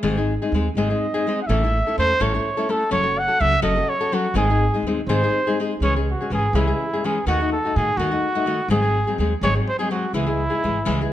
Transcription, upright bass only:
0.03 0.35 G#1 medium
0.52 0.67 D#2 medium
0.75 0.93 G#1 medium
1.49 1.81 A1 medium
1.98 2.12 E2 medium
2.20 2.37 A1 medium
2.91 3.23 F#1 medium
3.41 3.55 C#2 medium
3.62 3.80 F#1 medium
4.34 4.67 G#1 medium
4.83 4.98 D#2 medium
5.07 5.25 G#1 medium
5.80 6.13 C#2 medium
6.30 6.46 G#1 medium
6.53 6.71 C#2 medium
7.26 7.58 D#2 medium
7.76 7.90 A2 medium
7.97 8.14 D#2 medium
8.68 9.00 G#1 medium
9.18 9.33 D#2 medium
9.41 9.58 G#1 medium
10.13 10.46 C#2 medium
10.64 10.79 G#1 medium
10.87 11.05 C#2 medium

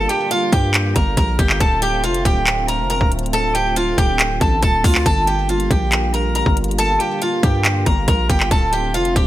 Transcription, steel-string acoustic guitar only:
0.09 0.30 G4 medium
0.09 0.30 G5 medium
0.31 0.52 F4 medium
0.31 0.51 F5 medium
0.52 0.93 G4 medium
0.52 0.93 G5 medium
0.95 1.16 A#4 medium
0.95 1.16 A#5 medium
1.17 1.38 A#4 medium
1.17 1.38 A#5 medium
1.39 1.60 G4 medium
1.39 1.59 G5 medium
1.60 1.81 A4 medium
1.60 1.81 A5 loud
1.82 2.03 G4 medium
1.82 2.02 G5 medium
2.04 2.24 F4 medium
2.04 2.24 F5 medium
2.25 2.66 G4 medium
2.25 2.66 G5 medium
2.68 2.89 A#4 medium
2.68 2.89 A#5 medium
2.90 3.11 A#4 medium
2.90 3.10 A#5 medium
3.33 3.54 A4 medium
3.33 3.53 A5 loud
3.55 3.76 G4 medium
3.55 3.75 G5 medium
3.76 3.97 F4 medium
3.76 3.97 F5 loud
3.98 4.39 G4 medium
3.98 4.38 G5 medium
4.41 4.62 A4 medium
4.41 4.61 A5 medium
4.63 4.83 A4 medium
4.63 4.83 A5 medium
4.84 5.05 F4 medium
4.84 5.05 F5 medium
5.06 5.27 A4 medium
5.06 5.26 A5 loud
5.27 5.48 G4 medium
5.27 5.48 G5 medium
5.49 5.70 F4 medium
5.49 5.69 F5 medium
5.71 6.12 G4 medium
5.71 6.11 G5 medium
6.14 6.35 A#4 medium
6.14 6.34 A#5 medium
6.35 6.56 A#4 medium
6.35 6.56 A#5 medium
6.79 6.99 A4 medium
6.79 6.99 A5 loud
7.00 7.21 G4 medium
7.00 7.20 G5 medium
7.22 7.42 F4 medium
7.22 7.42 F5 medium
7.43 7.84 G4 medium
7.43 7.84 G5 medium
7.86 8.07 A#4 medium
7.86 8.07 A#5 medium
8.08 8.29 A#4 medium
8.08 8.28 A#5 medium
8.30 8.50 G4 medium
8.30 8.50 G5 medium
8.51 8.72 A4 medium
8.51 8.71 A5 medium
8.73 8.93 G4 medium
8.73 8.93 G5 medium
8.94 9.15 F4 medium
8.94 9.15 F5 medium
9.16 9.27 G4 medium
9.16 9.27 G5 medium

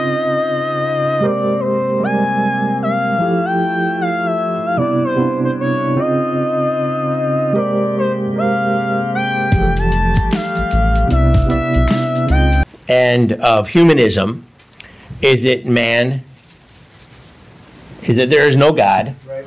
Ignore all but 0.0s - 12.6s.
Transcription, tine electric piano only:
0.00 1.00 C#3 medium
0.00 1.01 C4 medium
0.00 1.02 F4 medium
0.00 1.03 D#5 medium
1.20 1.91 G#3 medium
1.20 1.92 G4 medium
1.20 1.92 A#4 medium
1.25 1.93 C5 medium
2.00 3.05 G3 medium
2.00 3.05 G#3 medium
2.00 3.07 A#4 medium
2.05 3.07 D5 medium
3.18 4.55 F3 medium
3.18 4.56 E4 medium
3.18 4.57 G4 medium
3.23 4.58 A4 medium
4.77 5.12 C3 medium
4.77 5.13 B3 medium
4.77 5.14 E4 medium
4.82 5.15 D5 medium
5.16 5.96 C3 medium
5.16 5.96 B3 medium
5.16 5.97 E4 medium
5.21 5.98 D4 medium
5.96 7.32 C#3 medium
5.96 7.33 C4 medium
5.96 7.33 F4 medium
6.00 7.34 D#5 medium
7.53 8.23 G#3 medium
7.53 8.23 G4 medium
7.53 8.24 A#4 medium
7.58 8.25 C5 medium
8.33 9.37 G#3 medium
8.33 9.37 G4 medium
8.33 9.39 A#4 medium
8.38 9.39 C5 medium
9.51 10.88 E3 medium
9.51 10.87 F3 medium
9.51 10.89 G4 medium
9.56 9.62 G#4 medium
9.62 10.93 A4 medium
11.07 11.43 C3 medium
11.07 11.44 B3 medium
11.07 11.45 E4 medium
11.12 11.45 D5 medium
11.46 12.27 C3 medium
11.46 12.28 B3 medium
11.46 12.28 E4 medium
11.51 12.29 D5 medium
12.26 12.63 C#3 medium
12.26 12.63 C4 medium
12.26 12.37 D#4 medium
12.31 12.63 D#5 medium
12.36 12.63 F4 medium

